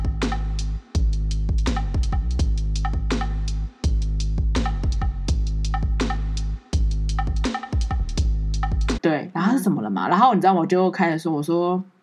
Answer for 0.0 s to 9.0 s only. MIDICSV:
0, 0, Header, 1, 3, 480
1, 0, Start_track
1, 0, Key_signature, 5, "minor"
1, 0, Tempo, 361446
1, 1258, Time_signature, 4, 2, 24, 8
1, 11935, End_track
2, 0, Start_track
2, 0, Title_t, "808-style bass"
2, 0, Program_c, 0, 38
2, 0, Note_on_c, 0, 32, 98
2, 1004, Note_off_c, 0, 32, 0
2, 1260, Note_on_c, 0, 32, 101
2, 2204, Note_off_c, 0, 32, 0
2, 2219, Note_on_c, 0, 32, 98
2, 2455, Note_on_c, 0, 30, 85
2, 2475, Note_off_c, 0, 32, 0
2, 2935, Note_on_c, 0, 35, 101
2, 2955, Note_off_c, 0, 30, 0
2, 3158, Note_off_c, 0, 35, 0
2, 3177, Note_on_c, 0, 32, 104
2, 4843, Note_off_c, 0, 32, 0
2, 5097, Note_on_c, 0, 32, 104
2, 6043, Note_off_c, 0, 32, 0
2, 6059, Note_on_c, 0, 32, 97
2, 6296, Note_on_c, 0, 30, 83
2, 6316, Note_off_c, 0, 32, 0
2, 7002, Note_off_c, 0, 30, 0
2, 7017, Note_on_c, 0, 32, 96
2, 8683, Note_off_c, 0, 32, 0
2, 8939, Note_on_c, 0, 32, 98
2, 9884, Note_off_c, 0, 32, 0
2, 10620, Note_on_c, 0, 27, 84
2, 10840, Note_off_c, 0, 27, 0
2, 10857, Note_on_c, 0, 32, 98
2, 11935, Note_off_c, 0, 32, 0
2, 11935, End_track
3, 0, Start_track
3, 0, Title_t, "Drums"
3, 61, Note_on_c, 9, 36, 68
3, 194, Note_off_c, 9, 36, 0
3, 301, Note_on_c, 9, 38, 127
3, 301, Note_on_c, 9, 42, 85
3, 422, Note_on_c, 9, 77, 82
3, 434, Note_off_c, 9, 38, 0
3, 434, Note_off_c, 9, 42, 0
3, 555, Note_off_c, 9, 77, 0
3, 780, Note_on_c, 9, 42, 68
3, 913, Note_off_c, 9, 42, 0
3, 1259, Note_on_c, 9, 36, 121
3, 1261, Note_on_c, 9, 42, 77
3, 1392, Note_off_c, 9, 36, 0
3, 1393, Note_off_c, 9, 42, 0
3, 1501, Note_on_c, 9, 42, 36
3, 1634, Note_off_c, 9, 42, 0
3, 1740, Note_on_c, 9, 42, 68
3, 1873, Note_off_c, 9, 42, 0
3, 1979, Note_on_c, 9, 36, 63
3, 2102, Note_on_c, 9, 42, 35
3, 2111, Note_off_c, 9, 36, 0
3, 2221, Note_off_c, 9, 42, 0
3, 2221, Note_on_c, 9, 38, 126
3, 2221, Note_on_c, 9, 42, 81
3, 2344, Note_on_c, 9, 77, 79
3, 2353, Note_off_c, 9, 38, 0
3, 2353, Note_off_c, 9, 42, 0
3, 2476, Note_off_c, 9, 77, 0
3, 2581, Note_on_c, 9, 36, 109
3, 2699, Note_on_c, 9, 42, 66
3, 2714, Note_off_c, 9, 36, 0
3, 2821, Note_on_c, 9, 36, 63
3, 2825, Note_on_c, 9, 77, 38
3, 2832, Note_off_c, 9, 42, 0
3, 2954, Note_off_c, 9, 36, 0
3, 2958, Note_off_c, 9, 77, 0
3, 3064, Note_on_c, 9, 42, 35
3, 3177, Note_on_c, 9, 36, 119
3, 3181, Note_off_c, 9, 42, 0
3, 3181, Note_on_c, 9, 42, 76
3, 3310, Note_off_c, 9, 36, 0
3, 3314, Note_off_c, 9, 42, 0
3, 3421, Note_on_c, 9, 42, 36
3, 3554, Note_off_c, 9, 42, 0
3, 3660, Note_on_c, 9, 42, 66
3, 3782, Note_on_c, 9, 77, 59
3, 3793, Note_off_c, 9, 42, 0
3, 3897, Note_on_c, 9, 36, 64
3, 3915, Note_off_c, 9, 77, 0
3, 4030, Note_off_c, 9, 36, 0
3, 4138, Note_on_c, 9, 38, 127
3, 4138, Note_on_c, 9, 42, 80
3, 4262, Note_on_c, 9, 77, 77
3, 4271, Note_off_c, 9, 38, 0
3, 4271, Note_off_c, 9, 42, 0
3, 4395, Note_off_c, 9, 77, 0
3, 4619, Note_on_c, 9, 42, 64
3, 4752, Note_off_c, 9, 42, 0
3, 5097, Note_on_c, 9, 36, 118
3, 5097, Note_on_c, 9, 42, 78
3, 5230, Note_off_c, 9, 36, 0
3, 5230, Note_off_c, 9, 42, 0
3, 5336, Note_on_c, 9, 42, 36
3, 5469, Note_off_c, 9, 42, 0
3, 5579, Note_on_c, 9, 42, 64
3, 5711, Note_off_c, 9, 42, 0
3, 5817, Note_on_c, 9, 36, 60
3, 5949, Note_off_c, 9, 36, 0
3, 6057, Note_on_c, 9, 38, 123
3, 6057, Note_on_c, 9, 42, 80
3, 6183, Note_on_c, 9, 77, 82
3, 6190, Note_off_c, 9, 38, 0
3, 6190, Note_off_c, 9, 42, 0
3, 6315, Note_off_c, 9, 77, 0
3, 6421, Note_on_c, 9, 36, 101
3, 6536, Note_on_c, 9, 42, 64
3, 6554, Note_off_c, 9, 36, 0
3, 6660, Note_on_c, 9, 77, 39
3, 6661, Note_on_c, 9, 36, 60
3, 6669, Note_off_c, 9, 42, 0
3, 6793, Note_off_c, 9, 77, 0
3, 6794, Note_off_c, 9, 36, 0
3, 7016, Note_on_c, 9, 42, 77
3, 7018, Note_on_c, 9, 36, 115
3, 7149, Note_off_c, 9, 42, 0
3, 7151, Note_off_c, 9, 36, 0
3, 7260, Note_on_c, 9, 42, 35
3, 7393, Note_off_c, 9, 42, 0
3, 7497, Note_on_c, 9, 42, 67
3, 7621, Note_on_c, 9, 77, 61
3, 7630, Note_off_c, 9, 42, 0
3, 7738, Note_on_c, 9, 36, 61
3, 7754, Note_off_c, 9, 77, 0
3, 7870, Note_off_c, 9, 36, 0
3, 7979, Note_on_c, 9, 38, 123
3, 7979, Note_on_c, 9, 42, 82
3, 8101, Note_on_c, 9, 77, 84
3, 8112, Note_off_c, 9, 38, 0
3, 8112, Note_off_c, 9, 42, 0
3, 8234, Note_off_c, 9, 77, 0
3, 8461, Note_on_c, 9, 42, 65
3, 8594, Note_off_c, 9, 42, 0
3, 8938, Note_on_c, 9, 36, 113
3, 8939, Note_on_c, 9, 42, 80
3, 9071, Note_off_c, 9, 36, 0
3, 9072, Note_off_c, 9, 42, 0
3, 9180, Note_on_c, 9, 42, 38
3, 9312, Note_off_c, 9, 42, 0
3, 9418, Note_on_c, 9, 42, 70
3, 9543, Note_on_c, 9, 77, 63
3, 9551, Note_off_c, 9, 42, 0
3, 9657, Note_on_c, 9, 36, 64
3, 9676, Note_off_c, 9, 77, 0
3, 9780, Note_on_c, 9, 42, 37
3, 9790, Note_off_c, 9, 36, 0
3, 9897, Note_off_c, 9, 42, 0
3, 9897, Note_on_c, 9, 38, 123
3, 9897, Note_on_c, 9, 42, 86
3, 10019, Note_on_c, 9, 77, 88
3, 10030, Note_off_c, 9, 38, 0
3, 10030, Note_off_c, 9, 42, 0
3, 10133, Note_off_c, 9, 77, 0
3, 10133, Note_on_c, 9, 77, 41
3, 10260, Note_on_c, 9, 36, 104
3, 10266, Note_off_c, 9, 77, 0
3, 10374, Note_on_c, 9, 42, 68
3, 10393, Note_off_c, 9, 36, 0
3, 10501, Note_on_c, 9, 36, 59
3, 10501, Note_on_c, 9, 77, 42
3, 10507, Note_off_c, 9, 42, 0
3, 10633, Note_off_c, 9, 36, 0
3, 10634, Note_off_c, 9, 77, 0
3, 10743, Note_on_c, 9, 42, 37
3, 10856, Note_on_c, 9, 36, 119
3, 10857, Note_off_c, 9, 42, 0
3, 10857, Note_on_c, 9, 42, 84
3, 10989, Note_off_c, 9, 36, 0
3, 10990, Note_off_c, 9, 42, 0
3, 11340, Note_on_c, 9, 42, 73
3, 11461, Note_on_c, 9, 77, 63
3, 11472, Note_off_c, 9, 42, 0
3, 11576, Note_on_c, 9, 36, 62
3, 11594, Note_off_c, 9, 77, 0
3, 11702, Note_on_c, 9, 42, 38
3, 11709, Note_off_c, 9, 36, 0
3, 11814, Note_off_c, 9, 42, 0
3, 11814, Note_on_c, 9, 38, 123
3, 11814, Note_on_c, 9, 42, 86
3, 11935, Note_off_c, 9, 38, 0
3, 11935, Note_off_c, 9, 42, 0
3, 11935, End_track
0, 0, End_of_file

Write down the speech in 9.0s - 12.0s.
对，然后他是怎么了嘛？嗯、然后你知道我就开始说，我说